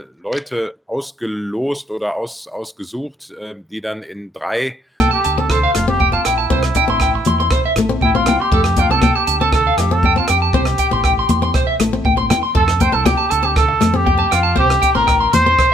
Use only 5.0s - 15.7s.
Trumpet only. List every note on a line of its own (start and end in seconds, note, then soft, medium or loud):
5.00 5.12 A4 medium
5.12 5.40 G4 medium
5.39 5.52 A4 medium
5.50 5.73 C5 medium
5.73 5.86 F4 medium
5.88 6.12 G4 medium
6.12 6.26 F4 medium
6.25 7.77 E4 medium
8.03 8.17 E4 medium
8.15 8.42 F4 medium
8.40 8.81 G4 medium
8.80 8.92 F4 medium
8.91 9.17 A4 medium
9.16 9.40 G4 medium
9.41 9.52 A4 medium
9.53 9.79 A4 medium
9.78 9.94 G4 medium
9.92 10.17 A4 medium
10.18 10.29 F4 medium
10.29 11.76 G4 medium
12.56 12.83 A4 loud
12.82 12.95 C5 medium
12.93 13.07 A4 medium
13.06 13.32 G4 medium
13.30 13.46 A4 medium
13.45 13.56 G4 medium
13.57 13.97 A4 medium
13.95 14.34 G4 medium
14.32 14.58 F4 medium
14.58 14.93 G4 medium
14.95 15.30 A#4 medium
15.33 15.73 C5 loud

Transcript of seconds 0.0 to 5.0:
Leute ausgelost oder aus, ausgesucht, die dann in drei